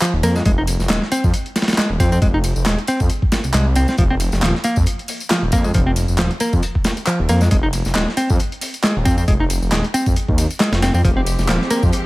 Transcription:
0.01 picked electric bass F3, clap, closed hi-hat, tambourine
0.13 detuned saw bass D#1
0.23 detuned saw bass F2, picked electric bass A#3, closed hi-hat, ride, tambourine
0.36 picked electric bass G#3, snare, tambourine
0.45 detuned saw bass F1, picked electric bass G#3, kick, closed hi-hat, tambourine
0.58 picked electric bass D#4
0.67 closed hi-hat, ride, tambourine
0.79 detuned saw bass F1, snare, tambourine
0.89 detuned saw bass D#1, picked electric bass G#3, snare, clap, closed hi-hat, tambourine
1.02 snare
1.12 picked electric bass C4, closed hi-hat, ride, tambourine
1.24 detuned saw bass F2, kick, tambourine
1.34 closed hi-hat, tambourine
1.46 closed hi-hat
1.56 snare, closed hi-hat, ride, tambourine
1.62 snare, closed hi-hat
1.68 snare, closed hi-hat, tambourine
1.73 snare, closed hi-hat
1.78 picked electric bass G#3, snare, clap, closed hi-hat, tambourine
1.90 detuned saw bass D#1
2.00 detuned saw bass F2, picked electric bass C4, kick, closed hi-hat, ride, tambourine
2.12 picked electric bass C4, tambourine
2.22 detuned saw bass F1, picked electric bass G#3, kick, closed hi-hat, tambourine
2.34 picked electric bass D#4
2.44 closed hi-hat, ride, tambourine
2.56 detuned saw bass F1, tambourine
2.66 detuned saw bass D#1, picked electric bass G#3, snare, clap, closed hi-hat, tambourine
2.78 closed hi-hat
2.87 picked electric bass C4, closed hi-hat, ride, tambourine
3.00 detuned saw bass F2, kick, tambourine
3.10 closed hi-hat, tambourine
3.22 kick
3.32 snare, closed hi-hat, ride, tambourine
3.44 detuned saw bass C2, closed hi-hat, tambourine
3.54 detuned saw bass C2, picked electric bass G#3, clap, closed hi-hat, tambourine
3.76 picked electric bass C4, closed hi-hat, ride, tambourine
3.88 picked electric bass C4, snare, tambourine
3.98 detuned saw bass F1, picked electric bass F3, kick, closed hi-hat, tambourine
4.10 picked electric bass C4
4.20 closed hi-hat, ride, tambourine
4.32 detuned saw bass F1, snare, tambourine
4.42 detuned saw bass D#1, picked electric bass F3, snare, clap, closed hi-hat, tambourine
4.55 snare
4.64 picked electric bass A#3, closed hi-hat, ride, tambourine
4.76 detuned saw bass F2, kick, tambourine
4.86 closed hi-hat, tambourine
4.99 closed hi-hat
5.08 open hi-hat, ride, tambourine
5.20 closed hi-hat, tambourine
5.30 picked electric bass F3, snare, clap, closed hi-hat, tambourine
5.42 detuned saw bass D#1
5.52 detuned saw bass F2, picked electric bass A#3, kick, closed hi-hat, ride, tambourine
5.64 picked electric bass G#3, tambourine
5.74 detuned saw bass F1, picked electric bass F3, kick, closed hi-hat, tambourine
5.87 picked electric bass C4
5.96 closed hi-hat, ride, tambourine
6.08 detuned saw bass F1, tambourine
6.18 detuned saw bass D#1, picked electric bass F3, snare, clap, closed hi-hat, tambourine
6.31 closed hi-hat
6.40 picked electric bass A#3, closed hi-hat, ride, tambourine
6.53 detuned saw bass F2, kick, tambourine
6.62 closed hi-hat, tambourine
6.75 kick
6.84 snare, closed hi-hat, ride, tambourine
6.97 closed hi-hat, tambourine
7.07 picked electric bass F3, clap, closed hi-hat, tambourine
7.19 detuned saw bass D#1
7.29 detuned saw bass F2, picked electric bass A#3, closed hi-hat, ride, tambourine
7.41 picked electric bass G#3, snare, tambourine
7.51 detuned saw bass F1, picked electric bass G#3, kick, closed hi-hat, tambourine
7.63 picked electric bass D#4
7.73 closed hi-hat, ride, tambourine
7.85 detuned saw bass F1, snare, tambourine
7.95 detuned saw bass D#1, picked electric bass G#3, snare, clap, closed hi-hat, tambourine
8.08 snare
8.17 picked electric bass C4, closed hi-hat, ride, tambourine
8.30 detuned saw bass F2, kick, tambourine
8.39 closed hi-hat, tambourine
8.52 closed hi-hat
8.61 open hi-hat, ride, tambourine
8.74 closed hi-hat, tambourine
8.83 picked electric bass G#3, snare, clap, closed hi-hat, tambourine
8.96 detuned saw bass D#1
9.05 detuned saw bass F2, picked electric bass C4, kick, closed hi-hat, ride, tambourine
9.18 picked electric bass C4, tambourine
9.28 detuned saw bass F1, picked electric bass G#3, kick, closed hi-hat, tambourine
9.40 picked electric bass D#4
9.50 closed hi-hat, ride, tambourine
9.62 detuned saw bass F1, tambourine
9.72 detuned saw bass D#1, picked electric bass G#3, snare, clap, closed hi-hat, tambourine
9.84 closed hi-hat
9.94 picked electric bass C4, closed hi-hat, ride, tambourine
10.06 detuned saw bass F2, kick, tambourine
10.16 closed hi-hat, tambourine
10.28 detuned saw bass D#2, kick
10.38 closed hi-hat, ride, tambourine
10.50 closed hi-hat, tambourine
10.60 picked electric bass G#3, snare, clap, closed hi-hat, tambourine
10.72 detuned saw bass F1, snare, closed hi-hat
10.82 picked electric bass C4, snare, closed hi-hat, ride, tambourine
10.94 detuned saw bass F2, picked electric bass C4, tambourine
11.04 detuned saw bass F1, string section F3 G#3 C4 G4, picked electric bass F3, kick, closed hi-hat, tambourine
11.17 picked electric bass C4
11.26 closed hi-hat, ride, tambourine
11.38 detuned saw bass F1, snare, tambourine
11.48 detuned saw bass D#1, picked electric bass F3, snare, clap, closed hi-hat, tambourine
11.61 snare
11.70 picked electric bass A#3, closed hi-hat, ride, tambourine
11.82 detuned saw bass F2, kick, tambourine
11.92 closed hi-hat, tambourine

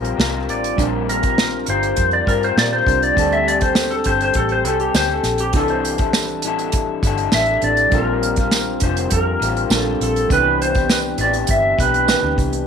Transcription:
Already playing: fingered electric bass A#1, clean electric guitar G3 C4 F4 A#4, synth keys G3 C4 D4 A#4, electric slide guitar A#4
0.04 closed hi-hat
0.17 fingered electric bass C2, clean electric guitar G3 C4 F4, snare
0.21 clean electric guitar A#4
0.33 clean electric guitar C4 F4 A#4
0.37 clean electric guitar G3
0.48 fingered electric bass A1, electric slide guitar D5, closed hi-hat
0.64 closed hi-hat
0.76 fingered electric bass A#1, clean electric guitar A#2 D3 G3 C4 F4 A#4, synth keys G3 C4 D4, kick, closed hi-hat
0.81 synth keys A#4
1.09 electric slide guitar A#4, closed hi-hat
1.22 clean electric guitar G3 C4 F4 A#4, kick, closed hi-hat
1.38 snare
1.66 fingered electric bass G1, clean electric guitar G3 C4 F4 A#4, electric slide guitar C5, closed hi-hat
1.83 closed hi-hat
1.96 fingered electric bass F2, kick, closed hi-hat
2.11 electric slide guitar D5, closed hi-hat
2.26 fingered electric bass G2, clean electric guitar G3 C4 F4 A#4, electric slide guitar A#4, kick, closed hi-hat
2.43 electric slide guitar C5, closed hi-hat
2.57 fingered electric bass A#2, clean electric guitar G3 C4 F4, electric slide guitar D5, snare
2.61 clean electric guitar A#4
2.72 clean electric guitar G3 C4 F4 A#4, electric slide guitar C5
2.86 fingered electric bass C2, synth keys G3 C4 D4 A#4, kick, closed hi-hat
3.02 electric slide guitar D5, closed hi-hat
3.14 fingered electric bass D2, clean electric guitar D3, synth keys G3 C4 D4, kick
3.18 clean electric guitar G3 C4 G4 A4, synth keys A4, closed hi-hat
3.32 electric slide guitar E5, closed hi-hat
3.48 electric slide guitar D5, closed hi-hat
3.61 clean electric guitar G4 A4, electric slide guitar C5, kick, closed hi-hat
3.65 clean electric guitar C4
3.75 snare, tambourine
3.91 electric slide guitar A4, closed hi-hat
4.04 fingered electric bass G1, clean electric guitar G3 C4 G4, electric slide guitar C5, kick, closed hi-hat
4.09 clean electric guitar A4
4.20 electric slide guitar C5, closed hi-hat
4.34 fingered electric bass A1, electric slide guitar A4, kick, closed hi-hat
4.49 electric slide guitar C5, closed hi-hat
4.64 fingered electric bass C2, clean electric guitar G3 C4 G4, electric slide guitar A4, closed hi-hat
4.68 clean electric guitar A4
4.80 electric slide guitar G4, closed hi-hat
4.94 fingered electric bass D2, clean electric guitar G3 C4 G4 A4, electric slide guitar C5, snare, tambourine
5.08 clean electric guitar A4, electric slide guitar A4, closed hi-hat
5.12 clean electric guitar C4 G4
5.23 fingered electric bass A#1, snare, closed hi-hat
5.38 electric slide guitar G4, closed hi-hat
5.52 fingered electric bass C2, clean electric guitar C3 E3 G3 D4, synth keys E3 C4 D4, kick, closed hi-hat
5.56 clean electric guitar E4 A4, electric slide guitar A4, synth keys A4
5.68 electric slide guitar C5, closed hi-hat
5.85 closed hi-hat
5.98 clean electric guitar D4 E4 A4, kick, closed hi-hat
6.02 clean electric guitar G3
6.13 snare, tambourine
6.28 closed hi-hat
6.42 fingered electric bass A1, clean electric guitar G3 D4, closed hi-hat
6.47 clean electric guitar E4 A4
6.59 closed hi-hat
6.72 kick, closed hi-hat
7.03 fingered electric bass G1, clean electric guitar G3 D4 E4, kick, closed hi-hat
7.07 clean electric guitar A4
7.18 closed hi-hat
7.32 fingered electric bass A1, clean electric guitar G3 D4 E4, electric slide guitar E5, snare, tambourine
7.36 clean electric guitar A4
7.45 clean electric guitar E4 A4, closed hi-hat
7.50 clean electric guitar G3 D4
7.61 fingered electric bass A1, synth keys E3 C4 D4 A4, electric slide guitar D5, closed hi-hat
7.77 closed hi-hat
7.90 fingered electric bass A#1, clean electric guitar A#2 D3 G3 C4, synth keys G3 C4 D4, kick, closed hi-hat
7.94 clean electric guitar F4, synth keys A#4, electric slide guitar A#4
8.23 closed hi-hat
8.36 clean electric guitar C4 F4, kick, closed hi-hat
8.40 clean electric guitar G3
8.51 snare, tambourine
8.80 fingered electric bass F1, clean electric guitar D3 G3 C4, electric slide guitar C5, kick, closed hi-hat
8.85 clean electric guitar F4
8.97 closed hi-hat
9.10 fingered electric bass F2, electric slide guitar A#4, kick, closed hi-hat
9.40 fingered electric bass A1, clean electric guitar D3 G3 C4, closed hi-hat
9.44 clean electric guitar F4
9.57 closed hi-hat
9.69 fingered electric bass A#1, clean electric guitar D3 G3 C4 F4, synth keys G3 C4 D4 A#4, snare, tambourine
9.75 electric slide guitar A4
9.84 clean electric guitar G3 C4 F4
10.00 fingered electric bass A#1, electric slide guitar A4, closed hi-hat
10.16 closed hi-hat
10.27 fingered electric bass C2, clean electric guitar C3 E3 B3 D4, synth keys D#3 C4 D4, kick, closed hi-hat
10.32 synth keys E3 B4, clean electric guitar G4, electric slide guitar B4
10.62 electric slide guitar C5, closed hi-hat
10.74 clean electric guitar B3 D4 G4, kick, closed hi-hat
10.90 electric slide guitar B4, snare, tambourine
11.18 fingered electric bass A1, clean electric guitar E3 B3 D4 G4, electric slide guitar D5, closed hi-hat
11.33 closed hi-hat
11.47 fingered electric bass G1, electric slide guitar E5, kick, closed hi-hat
11.78 fingered electric bass B1, clean electric guitar E3 B3 D4 G4, electric slide guitar B4, kick, closed hi-hat
11.94 closed hi-hat
12.07 clean electric guitar E3 B3 D4, synth keys E3 C4 D4 B4, snare, tambourine
12.11 clean electric guitar G4
12.21 fingered electric bass D2, clean electric guitar D4 G4
12.25 clean electric guitar B3
12.38 fingered electric bass C2, kick, closed hi-hat
12.53 closed hi-hat

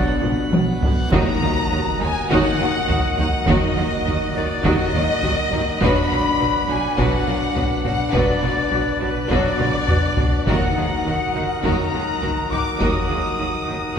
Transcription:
Already playing: viola section F#3 F#4, pipe organ B3 F#4 B4 F#5, french horn section D4, violin section D5 F#5, flute section D5, reverse cymbal
0.22 double bass section B1, cello section B2, viola section F3 F4, taiko mid
0.51 double bass section B1, cello section B2, viola section F#3 F#4, taiko high
0.82 double bass section B1, cello section B2, viola section D3 D4, taiko low
1.12 double bass section D#2, timpani D#3, cello section D#3, viola section F#3 D#4, french horn section F#3 D#4, pipe organ A#3 F#4 D#5 F#5, violin section F#4 A#5, flute section A#5, taiko, sub drop
1.41 double bass section D#2, cello section D#3, viola section F#3 D#4, violin section F4
1.71 double bass section D#2, cello section D#3, viola section F#3 D#4, violin section F#4
2.00 double bass section D#2, cello section D#3, viola section F#3 D#4, violin section D#4 G#5, flute section G#5
2.29 double bass section D#2, cello section D#3, viola section F#3 D#4, french horn section F#3 D#4, violin section F#4 F#5, flute section F#5, taiko
2.59 double bass section D#2, cello section D#3, viola section F#3 D#4, violin section F4
2.88 double bass section D#2, cello section D#3, viola section F#3 D#4, violin section F#4, taiko low
3.18 double bass section D#2, cello section D#3, viola section F#3 D#4, violin section D#4 F#5, flute section F#5, taiko low
3.46 double bass section D#2, cello section D#3, french horn section F#3 D#4, viola section F#3 D#4, violin section F#4 D#5, taiko
3.50 flute section D#5
3.76 double bass section D#2, cello section D#3, viola section F#3 D#4, violin section F4
4.06 double bass section D#2, cello section D#3, viola section F#3 D#4, violin section F#4
4.35 double bass section D#2, cello section D#3, viola section F#3 D#4, violin section D#4 D5, flute section D5
4.63 double bass section D#2, cello section D#3, french horn section F#3 D#4, viola section F#3 D#4, violin section F#4 D#5, flute section D#5, taiko
4.93 double bass section D#2, cello section D#3, viola section F#3 D#4, violin section F4
5.23 double bass section D#2, cello section D#3, viola section F#3 D#4, violin section F#4, taiko low
5.52 double bass section D#2, cello section D#3, viola section F#3 D#4, violin section D#4, taiko low
5.81 double bass section B1, cello section B2, french horn section F#3 D4, viola section F#3 D4, pipe organ D4 F#4 B4 F#5, violin section F#4 B4 B5, flute section B5, taiko
6.11 double bass section B1, cello section B2, viola section F#3 D4, violin section F4 A#4
6.40 double bass section B1, cello section B2, viola section F#3 D4, violin section F#4 B4
6.68 double bass section B1, cello section B2, viola section F#3 D4, violin section D4 F#4 G#5, flute section G#5
6.97 double bass section B1, cello section B2, french horn section F#3 D4, viola section F#3 D4, violin section F#4 B4 F#5, flute section F#5, taiko
7.26 double bass section B1, cello section B2, viola section F#3 D4, violin section F4 A#4
7.54 double bass section B1, cello section B2, viola section F#3 D4, violin section F#4 B4, taiko low
7.84 double bass section B1, cello section B2, viola section F#3 D4, violin section D4 F#4 F#5, flute section F#5, taiko low
8.11 double bass section B1, cello section B2, french horn section F#3 D4, viola section F#3 D4, violin section F#4 B4 D5, flute section D5, taiko
8.41 double bass section B1, cello section B2, viola section F#3 D4, violin section F4 A#4
8.71 double bass section B1, cello section B2, viola section F#3 D4, violin section F#4 B4
9.00 double bass section B1, cello section B2, viola section F#3 D4, violin section D4 F#4 B4, flute section B4
9.30 double bass section B1, cello section B2, viola section F#3 D4, french horn section F#3 D4, violin section F#4 B4 D5, flute section D5, taiko
9.59 double bass section B1, cello section B2, viola section F#3 D4, violin section F4 A#4, taiko mid
9.88 double bass section B1, cello section B2, viola section F#3 D4, violin section F#4 B4, taiko low-mid
10.17 double bass section B1, cello section B2, viola section F#3 D4, violin section D4 F#4, taiko low
10.45 double bass section D#2, timpani D#3, cello section D#3, french horn section F#3 A#3, viola section F#3 D#4, pipe organ D#4 F#4 A#4 F#5, violin section F#4 A#4 F#5, flute section F#5, taiko
10.76 double bass section D#2, cello section D#3, viola section F#3 D#4, violin section F4 G#4
11.04 double bass section D#2, cello section D#3, viola section F#3 D#4, violin section F#4 A#4
11.33 double bass section D#2, cello section D#3, viola section F#3 D#4, violin section D#4 F#4
11.62 double bass section D#2, cello section D#3, viola section F#3 D#4, french horn section F#3 A#3, violin section F#4 A#4 A#5, flute section A#5, taiko
11.92 double bass section D#2, cello section D#3, viola section F#3 D#4, violin section F4 G#4
12.21 double bass section D#2, cello section D#3, viola section F#3 D#4, violin section F#4 A#4, taiko low
12.49 double bass section D#2, cello section D#3, viola section F#3 D#4, violin section D#4 F#4 D6, flute section D6, taiko low
12.78 double bass section D#2, cello section D#3, viola section F#3 D#4, french horn section F#3 A#3, violin section F#4 A#4 D#6, flute section D#6, taiko
13.09 double bass section D#2, cello section D#3, viola section F#3 D#4, violin section F4 G#4
13.39 double bass section D#2, cello section D#3, viola section F#3 D#4, violin section F#4 A#4
13.67 double bass section D#2, cello section D#3, viola section F#3 D#4, violin section D#4 F#4

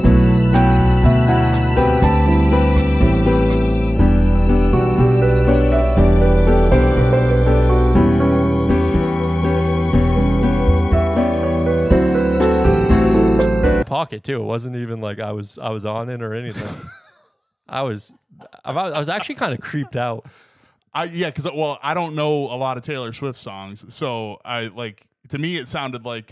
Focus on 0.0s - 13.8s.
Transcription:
Already playing: string section E6
0.03 upright bass B1, nylon-string guitar B2 F#3 B3 E4, grand piano F#3 A3 B3 E4, string section A5 B5 F#6, kick, closed hi-hat
0.30 closed hi-hat
0.53 nylon-string guitar F#3 B3 E4, grand piano G5, cross-stick, closed hi-hat
0.79 kick, closed hi-hat
1.03 upright bass D2, nylon-string guitar B2, grand piano E5, kick, closed hi-hat
1.27 nylon-string guitar F#3 B3 E4, grand piano F#5, closed hi-hat
1.53 cross-stick, closed hi-hat
1.76 nylon-string guitar C4 G4 B4, grand piano G5, kick, closed hi-hat
2.01 upright bass D2, nylon-string guitar D3, string section G5 D6, grand piano A5, kick, cross-stick, closed hi-hat
2.26 grand piano G3 C4 E4, closed hi-hat
2.51 nylon-string guitar C4 G4 B4, closed hi-hat
2.76 kick, cross-stick, closed hi-hat
3.00 upright bass A1, nylon-string guitar A2, grand piano G3 B3 C4 E4, kick, closed hi-hat
3.25 nylon-string guitar C4 G4 B4, closed hi-hat
3.50 cross-stick, closed hi-hat
3.75 closed hi-hat
3.98 upright bass E1, nylon-string guitar E3 B3 D4 G4, grand piano G3 D4, string section D5 G5 E6
4.49 nylon-string guitar B3 D4 G4
4.72 upright bass B1, grand piano G3 D4 F#4
4.98 upright bass B1, nylon-string guitar B2, grand piano G4
5.22 grand piano B4
5.47 nylon-string guitar B3 D4 G4, grand piano C#5
5.72 grand piano E5
5.96 upright bass E1, nylon-string guitar E3 B3 D4 G4, grand piano G3 D4 D5, string section D6
6.21 grand piano B4
6.47 nylon-string guitar B3 D4 G4, grand piano A4
6.71 upright bass B1, nylon-string guitar B3 D4 G4, grand piano C5
6.96 upright bass B1, nylon-string guitar B2, grand piano B4
7.13 grand piano C5
7.29 grand piano B4
7.46 nylon-string guitar B3 D4 G4, grand piano A4
7.69 grand piano F#4
7.94 upright bass E1, nylon-string guitar E3 B3 C#4 G4, grand piano G3 B3 C#4 E4, string section B4 C#6
8.20 grand piano C#4
8.69 upright bass E2, nylon-string guitar B3 C#4 G4
8.94 upright bass E2, nylon-string guitar E3
9.43 nylon-string guitar B3 C#4 G4
9.93 upright bass E1, nylon-string guitar E3 B3 C#4 G4
10.16 grand piano G3 B3 C#4
10.43 nylon-string guitar B3 C#4 G4
10.67 upright bass E2
10.91 upright bass E2, nylon-string guitar E3, grand piano E5
11.16 nylon-string guitar B3 C#4 G4, grand piano D5
11.43 grand piano C#5
11.66 grand piano B4
11.90 upright bass D2, nylon-string guitar D3 C4 E4 F#4, grand piano F#3 C4 E4 C5, string section C5 F#5 E6, kick, closed hi-hat
12.14 grand piano B4, closed hi-hat
12.40 nylon-string guitar C4 E4 F#4, grand piano A4, cross-stick, closed hi-hat
12.64 upright bass A1, grand piano G4, kick, closed hi-hat
12.89 upright bass A1, nylon-string guitar A3 C4 E4 F#4, grand piano F#4, kick, closed hi-hat
13.13 grand piano F#3 C4 E4 A4, closed hi-hat
13.39 grand piano C5, cross-stick, closed hi-hat
13.63 nylon-string guitar A3 D4 F#4, grand piano B4, kick, closed hi-hat

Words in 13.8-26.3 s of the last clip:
pocket too. It wasn't even like I was I was on it or anything. I was I was actually kind of creeped out. I yeah, because well, I don't know a lot of Taylor Swift songs, so I like to me it sounded like